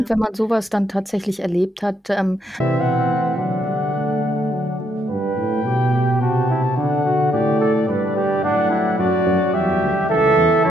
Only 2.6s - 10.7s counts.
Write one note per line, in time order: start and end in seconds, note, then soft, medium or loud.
2.60 2.79 C3 medium
2.60 3.38 E3 medium
2.60 3.37 C4 medium
2.60 2.82 E5 medium
2.80 3.07 B2 medium
2.80 3.36 F#5 medium
3.08 3.36 A2 medium
3.37 4.78 D3 medium
3.37 3.65 F#3 medium
3.37 4.78 D4 medium
3.37 4.78 F#5 medium
3.66 3.94 G3 medium
3.95 4.23 A3 medium
4.24 4.54 A3 medium
4.53 4.81 F#3 medium
4.81 5.09 A3 medium
5.09 5.35 G2 medium
5.09 5.61 B4 medium
5.09 6.17 G5 medium
5.37 5.64 A2 medium
5.64 6.20 B2 medium
5.64 5.93 G4 medium
5.94 6.21 G4 medium
6.21 6.76 C3 medium
6.21 6.49 F#4 medium
6.21 6.76 A5 medium
6.50 6.62 E4 medium
6.76 7.32 D3 medium
6.76 7.05 D4 medium
6.76 7.31 F#5 medium
7.05 7.32 F#4 medium
7.32 7.87 A2 loud
7.32 7.60 G4 medium
7.32 7.87 D5 medium
7.60 7.73 A4 medium
7.88 8.43 G2 medium
7.88 8.15 B4 medium
7.88 8.45 D5 medium
8.16 8.43 G4 medium
8.43 8.98 A2 medium
8.43 9.56 F#3 medium
8.43 8.70 D4 loud
8.43 8.98 F#5 medium
8.71 8.98 E4 medium
8.98 9.11 F#2 medium
8.98 9.53 F#4 medium
8.98 9.55 D5 medium
9.26 9.38 F#2 medium
9.54 9.81 E2 medium
9.54 10.09 G3 medium
9.54 10.08 G4 medium
9.54 10.08 E5 medium
9.82 9.94 D2 medium
10.09 10.36 C#2 medium
10.09 10.70 E3 medium
10.09 10.64 A4 loud
10.09 10.63 E5 loud
10.37 10.49 E2 medium
10.65 10.70 F#2 medium
10.65 10.70 E4 loud
10.65 10.70 C#5 loud